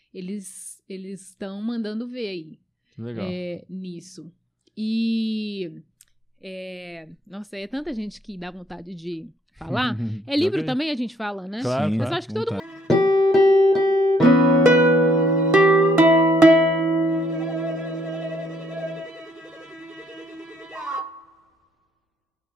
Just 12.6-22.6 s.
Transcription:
Already playing: resonator guitar played with a steel bar E4
12.90 steel-string acoustic guitar F3 G4
13.34 steel-string acoustic guitar G4
13.75 steel-string acoustic guitar G4
14.20 steel-string acoustic guitar E3 B3
14.25 steel-string acoustic guitar C#4
14.66 resonator guitar played with a steel bar B4
15.54 resonator guitar played with a steel bar G4
15.98 resonator guitar played with a steel bar E4
16.42 resonator guitar played with a steel bar E4

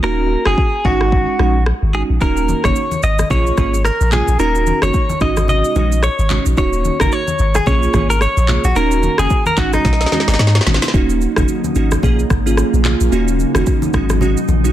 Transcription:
0.03 sub bass D#1, synth keys A#3 C#4 D#4 F#4, clean electric guitar A#4
0.46 sub bass F#1, synth keys A#3 C#4 D#4 F#4, clean electric guitar G#4, cross-stick
0.58 kick
0.85 sub bass G#1, synth keys G#3 C#4 D#4 F#4, clean electric guitar F#4, kick
1.01 cross-stick
1.12 kick
1.39 sub bass A#1, synth keys G#3 C#4 D#4 F#4, cross-stick
1.66 cross-stick
1.82 sub bass G#1
1.94 synth keys G#3 C#4 D#4 F#4, clean electric guitar G#4
2.10 sub bass A#1
2.21 sub bass D#1, synth keys A#3 C#4 D#4 F#4, clean electric guitar A#4, kick, shaker
2.37 shaker
2.49 high conga, shaker
2.64 sub bass F#1, synth keys A#3 C#4 D#4 F#4, clean electric guitar C#5, kick, cross-stick, high conga, shaker
2.76 shaker
2.91 high conga, shaker
3.03 sub bass G#1, clean electric guitar D#5, shaker
3.19 cross-stick, high conga, shaker
3.30 sub bass A#1, synth keys A#3 C#4 F4 G#4, clean electric guitar C#5, kick, low conga, shaker
3.47 shaker
3.57 sub bass G#1, synth keys A#3 C#4 F4 G#4, kick, cross-stick, high conga, shaker
3.74 shaker
3.85 clean electric guitar A#4, cross-stick, shaker
4.01 sub bass A#1, shaker
4.12 synth keys A#3 C#4 F4 G#4, clean electric guitar G#4, clap, high conga, low conga, shaker
4.28 sub bass A#1, shaker
4.39 sub bass D#1, synth keys A#3 C#4 D#4 F#4, clean electric guitar A#4, shaker
4.55 shaker
4.67 high conga, shaker
4.82 sub bass F#1, synth keys A#3 C#4 D#4 F#4, clean electric guitar C#5, cross-stick, high conga, shaker
4.94 kick, shaker
5.09 high conga, shaker
5.21 sub bass G#1, synth keys G#3 C#4 D#4 F#4, clean electric guitar D#5, kick, cross-stick, shaker
5.37 cross-stick, high conga, shaker
5.48 clean electric guitar D#5, low conga, shaker
5.64 shaker
5.75 sub bass A#1, synth keys G#3 C#4 D#4 F#4, high conga, shaker
5.92 shaker
6.03 clean electric guitar C#5, cross-stick, shaker
6.19 sub bass G#1, shaker
6.30 synth keys G#3 C#4 D#4 F#4, clap, high conga, low conga, shaker
6.46 sub bass A#1, shaker
6.57 sub bass D#1, synth keys A#3 C#4 D#4 F#4, clean electric guitar C#5, kick, shaker
6.73 shaker
6.85 high conga, shaker
7.00 sub bass F#1, synth keys A#3 C#4 D#4 F#4, clean electric guitar A#4, kick, cross-stick, high conga, shaker
7.12 clean electric guitar C#5, shaker
7.28 high conga, shaker
7.39 sub bass G#1, shaker
7.55 clean electric guitar G#4, cross-stick, high conga, shaker
7.66 sub bass A#1, synth keys A#3 C#4 F4 G#4, clean electric guitar C#5, kick, low conga, shaker
7.83 shaker
7.94 sub bass G#1, synth keys A#3 C#4 F4 G#4, kick, cross-stick, high conga, shaker
8.10 clean electric guitar A#4, shaker
8.21 clean electric guitar C#5, cross-stick, shaker
8.37 sub bass A#1, shaker
8.48 synth keys A#3 C#4 F4 G#4, clap, high conga, low conga, shaker
8.64 sub bass A#1, clean electric guitar F#4, shaker
8.76 sub bass D#1, synth keys A#3 C#4 D#4 F#4, clean electric guitar A#4, shaker
8.91 shaker
9.03 high conga, shaker
9.18 sub bass F#1, synth keys A#3 C#4 D#4 F#4, clean electric guitar G#4, cross-stick, high conga, shaker
9.30 kick, shaker
9.46 clean electric guitar A#4, high conga, shaker
9.57 sub bass G#1, synth keys G#3 C#4 D#4 F#4, clean electric guitar F#4, kick, clap, shaker
9.73 clean electric guitar D#4, cross-stick, high conga, shaker
9.84 sub bass A#1, kick, snare, low conga, shaker
9.93 snare
10.01 snare, shaker
10.06 snare
10.12 synth keys G#3 C#4 D#4 F#4, snare, high conga, shaker
10.20 snare
10.28 sub bass G#1, snare, shaker
10.34 snare
10.39 sub bass G#2, snare, shaker
10.47 snare
10.55 snare, shaker
10.61 snare
10.66 sub bass G#1, synth keys G#3 C#4 D#4 F#4, snare, high conga, low conga, shaker
10.74 snare
10.82 snare, shaker
10.88 snare
10.94 sub bass D#1, ambient pad C#3 A#3, synth keys A#3 C#4 D#4 F#4, kick, shaker
11.10 shaker
11.21 shaker
11.36 sub bass F#1, synth keys A#3 C#4 D#4 F#4, kick, cross-stick, high conga, shaker
11.48 shaker
11.64 high conga, shaker
11.75 sub bass G#1, synth keys A#3 C#4 D#4 F#4, shaker
11.92 cross-stick, high conga, shaker
12.03 sub bass A#1, synth keys A#3 C#4 F4 G#4, kick, low conga, shaker
12.19 shaker
12.30 sub bass G#1, kick, cross-stick, high conga, shaker
12.46 synth keys A#3 C#4 F4 G#4, shaker
12.57 cross-stick, shaker
12.73 sub bass A#1, shaker
12.85 synth keys A#3 C#4 F4 G#4, clap, high conga, low conga, shaker
13.01 sub bass A#1, shaker
13.12 sub bass D#1, ambient pad F#3 D#4, synth keys A#3 C#4 D#4 F#4, shaker
13.28 shaker
13.40 shaker
13.55 sub bass F#1, synth keys A#3 C#4 D#4 F#4, cross-stick, high conga, shaker
13.67 kick, shaker
13.82 high conga, shaker
13.93 sub bass G#1, synth keys G#3 C#4 D#4 F#4, kick, cross-stick, shaker
14.10 cross-stick, high conga, shaker
14.21 synth keys G#3 C#4 D#4 F#4, low conga, shaker
14.37 shaker
14.48 sub bass A#1, high conga, shaker
14.64 synth keys G#3 C#4 D#4 F#4, shaker

